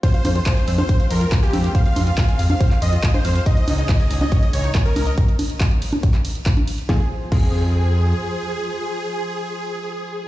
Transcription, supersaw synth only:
\new Staff \with { instrumentName = "Supersaw synth" } { \time 4/4 \key f \minor \tempo 4 = 140 c''8 r16 c''8. r16 c''8 r16 bes'8 r16 g'8 r16 | f''8 r16 f''8. r16 f''8 r16 ees''8 r16 c''8 r16 | ees''8 r16 ees''8. r16 ees''8 r16 des''8 r16 bes'8 r16 | r1 |
aes'16 r8. aes'2.~ | aes'1 | }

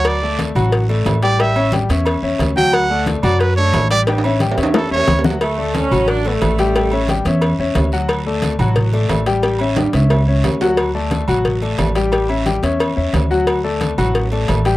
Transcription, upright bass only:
\new Staff \with { instrumentName = "Upright bass" } { \clef bass \time 4/4 \key d \major \tempo 4 = 179 d,4. a,,4. a,,4~ | a,,4. e,4 e,8 d,4~ | d,4. fis,4. a,,4~ | a,,4. e,4 e,8 d,4~ |
d,4. a,,4. a,,4~ | a,,4. e,4 e,8 d,4~ | d,4. a,,4. a,,4~ | a,,4. cis,4. d,4~ |
d,4. a,,4. a,,4~ | a,,4. e,4 e,8 d,4~ | d,4. a,,4. a,,4 | }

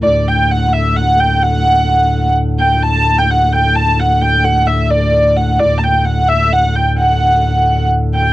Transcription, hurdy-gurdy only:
\new Staff \with { instrumentName = "Hurdy-gurdy" } { \time 6/8 \key d \major \tempo 4. = 86 d''8 g''8 fis''16. fis''32 e''8 fis''8 g''8 | fis''2 r8 g''8 | a''8. g''16 fis''8 g''8 a''8 fis''8 | g''8 fis''8 e''8 d''4 fis''8 |
d''16. a''32 g''8 fis''8 e''8 fis''8 g''8 | fis''2 r8 g''8 | }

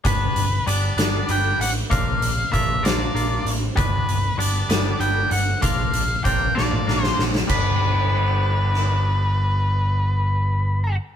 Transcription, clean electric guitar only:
\new Staff \with { instrumentName = "Clean electric guitar" } { \time 6/8 \key g \major \tempo 4. = 65 <g b d' b'>8 r8 <g b d' b'>8 <g b d' b'>8 <g b d' b'>8 r8 | <bes d' f' bes'>8 r8 <bes d' f' bes'>8 <bes d' f' bes'>8 <bes d' f' bes'>8 r8 | <g b d' b'>8 r8 <g b d' b'>8 <g b d' b'>8 <g b d' b'>8 r8 | <bes d' f' bes'>8 r8 <bes d' f' bes'>8 <bes d' f' bes'>8 <bes d' f' bes'>8 r8 |
<g b d' b'>2.~ | <g b d' b'>2. | }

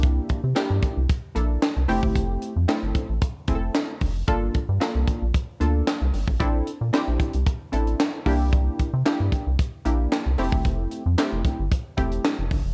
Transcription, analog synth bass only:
\new Staff \with { instrumentName = "Analog synth bass" } { \clef bass \time 4/4 \key f \major \tempo 4 = 113 c,8 r16 c16 r16 g,16 r16 c,16 r8 bes,,8 r16 c,16 f,,16 g,,16 | f,,8 r16 f,16 r16 g,,16 r16 a,,16 r8 f,,8 r8 f,,8 | g,,8 r16 g,16 r16 c,16 r16 bes,,16 r8 d,8 r16 c,16 g,,16 a,,16 | bes,,8 r16 bes,16 r16 bes,,16 r16 c,16 r8 a,,8 r8 c,8~ |
c,8 r16 c16 r16 g,16 r16 c,16 r8 bes,,8 r16 c,16 f,,16 g,,16 | f,,8 r16 f,16 r16 f,,16 r16 g,,16 r8 e,,8 r16 f,,16 g,,16 f,,16 | }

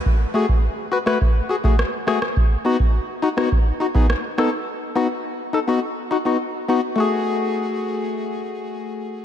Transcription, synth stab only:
\new Staff \with { instrumentName = "Synth stab" } { \time 4/4 \key fis \dorian \tempo 4 = 104 r8 <a fis' gis'>16 r8. <fis' b'>16 <a fis' b'>16 r8 <fis' gis'>16 <a fis' gis'>16 r8 <a fis' gis'>16 r16 | r8 <b dis' fis'>16 r8. <dis' fis'>16 <b dis' fis'>16 r8 <dis' fis'>16 <b dis' gis'>16 r8 <b dis' a'>16 r16 | r8 <b dis' fis'>16 r8. <dis' a'>16 <b dis' fis'>16 r8 <dis' fis'>16 <b dis' fis'>16 r8 <b dis' fis'>16 r16 | <a fis' gis'>1 | }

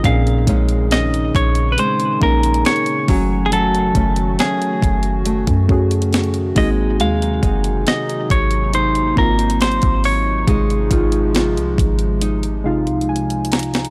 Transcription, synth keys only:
\new Staff \with { instrumentName = "Synth keys" } { \time 4/4 \key des \major \tempo 4 = 69 << { r1 | r1 | r1 | r2 r8 f''8 aes''8 bes''8 | } \\ { <c' des' ees' aes'>4~ <c' des' ees' aes'>16 r4 r16 <bes des' ees' bes'>4 <a des' ges' aes''>8~ | <a des' ges' aes''>4 r4. <a des' ges' aes'>4 <bes c' ees' ges'>8~ | <bes c' ees' ges'>4 r4. <bes c' ees' f'>4 r8 | <c aes ees' f'>4~ <c aes ees' f'>16 r4 r16 <c aes ees' f'>4 r8 | } >> }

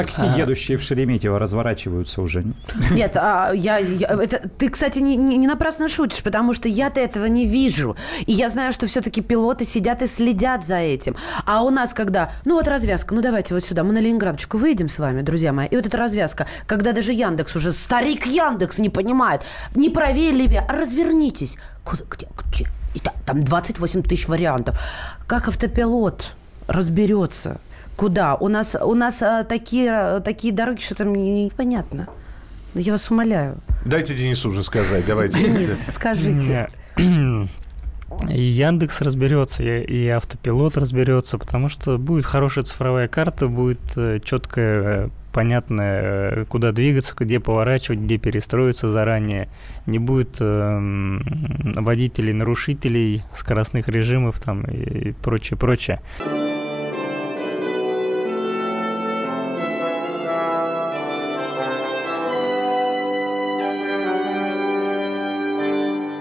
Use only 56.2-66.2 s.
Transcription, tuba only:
\new Staff \with { instrumentName = "Tuba" } { \clef bass \time 3/4 \key g \major \tempo 4 = 90 d,4 \tuplet 3/2 { c,4 b,,8 } b,,4 | f,2 d,4 | c,2. | g,2.~ |
g,2. | }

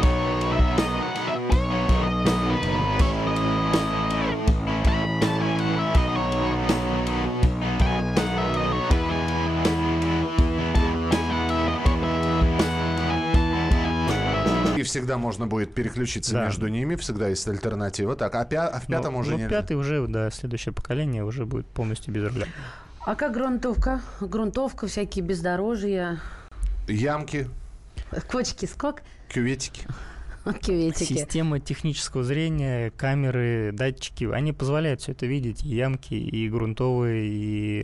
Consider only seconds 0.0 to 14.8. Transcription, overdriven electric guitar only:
\new Staff \with { instrumentName = "Overdriven electric guitar" } { \time 4/4 \key b \mixolydian \tempo 4 = 81 <b, dis fis b dis'>8. <fis b dis'>16 <b, dis fis b dis'>8 <dis fis b dis'>8. <fis b dis'>16 <dis fis b dis'>8 <b, dis fis b dis'>16 <fis b dis'>8 <fis b dis'>16 | <a, e a cis' e'>8. <a cis' e'>16 <a, e a cis' e'>8 <e a cis' e'>8. <a cis' e'>16 <e a cis' e'>8 <a, e a cis' e'>16 <a cis' e'>8 <a cis' e'>16 | <b, dis fis b dis'>8. <fis b dis'>16 <b, dis fis b dis'>8 <dis fis b dis'>8. <fis b dis'>16 <dis fis b dis'>8 <b, dis fis b dis'>16 <fis b dis'>8 <fis b dis'>16 | <e gis b e'>8. <gis b e'>16 <e gis b e'>8 <e gis b e'>8. <gis b e'>16 <e gis b e'>8 <e gis b e'>16 <gis b e'>8 <gis b e'>16 |
<e gis b e'>8. <gis b e'>16 <e gis b e'>8 <e gis b e'>8. <gis b e'>16 <e gis b e'>8 <e gis b e'>16 <gis b e'>8 <gis b e'>16 | }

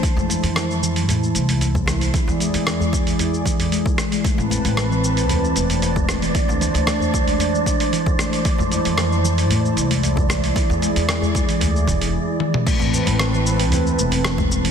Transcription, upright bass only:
\new Staff \with { instrumentName = "Upright bass" } { \clef bass \time 4/4 \key a \minor \tempo 4 = 114 r16 f,16 r16 f,4~ f,16 a,16 r16 c,4~ c,16 r16 | r16 e,16 r16 e,4 r2 r16 | r16 a,,16 r16 a,,4~ a,,16 d,16 r16 e,,4~ e,,16 r16 | r16 d,16 r16 d,4 r2 r16 |
r16 f,16 r16 f,4~ f,16 a,16 r16 c,4~ c,16 r16 | r16 e,16 r16 e,4 r16 d,8 e,,8 r4 | r16 a,,16 r16 a,,4~ a,,16 d,16 r16 e,,4~ e,,16 r16 | }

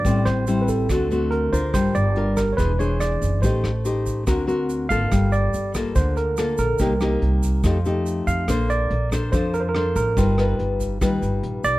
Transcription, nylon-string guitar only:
\new Staff \with { instrumentName = "Nylon-string guitar" } { \time 4/4 \key g \minor \tempo 4 = 142 << { <g c' e'>4 <g c' e'>4 <a c' fis'>8 <a c' fis'>4 <d' f' bes'>8~ | <d' f' bes'>4 <d' f' bes'>8 r8 <d' gis' c''>8 <d' gis' c''>4. | <ees' g' c''>8 r8 <ees' g' c''>4 <c' fis' ais'>8 <c' fis' ais'>4 <ais eis' a'>8~ | <ais eis' a'>4 r8 <bes f' a'>4. <bes f' a'>8 r8 |
<bes ees' g'>8 <bes ees' g'>4. <a ees' g'>8 <a ees' g'>4. | <d' a' c''>4 r8 <d' a' c''>8 <d' a' c''>4 <d' a' c''>4 | <dis' f' b'>8 <dis' f' b'>4. <dis' f' b'>2 | } \\ { a,2 d2 | g2 e2 | a2 d2 | g2 d2 |
c2 f2 | bes2 f2 | g2 g2 | } >> }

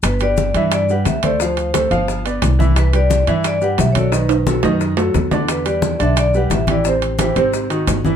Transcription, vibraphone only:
\new Staff \with { instrumentName = "Vibraphone" } { \time 4/4 \key g \major \tempo 4 = 176 b'8 d''4 e''8 d''8 fis''8 e''8 d''8 | c''2 r2 | b'8 d''4 e''8 d''8 fis''8 e''16. cis''32 d''8 | b'2 r2 |
b'8 d''4 e''8 d''8 fis''8 e''8 d''8 | c''2 r2 | }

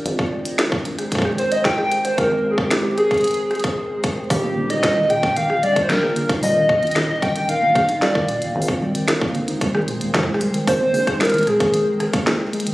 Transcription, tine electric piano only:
\new Staff \with { instrumentName = "Tine electric piano" } { \clef bass \time 4/4 \key aes \lydian \tempo 4 = 113 r1 | r1 | ees16 bes16 d16 ees'16 g16 ees16 bes,16 ees,16 ees16 r16 g16 ees16 ees16 bes16 d16 ees'16 | g16 ees16 bes,16 ees,16 ees16 r16 g16 ees16 ees16 bes16 d16 ees'16 g16 ees16 bes,16 ees,16 |
ees16 r16 g16 ees16 ees16 bes16 d16 ees'16 g16 ees16 bes,16 ees,16 ees16 r16 g16 ees16 | ees16 bes16 d16 ees'16 g16 ees16 bes,16 ees,16 ees16 r16 ees16 bes16 ees16 r16 aes16 ees16 | }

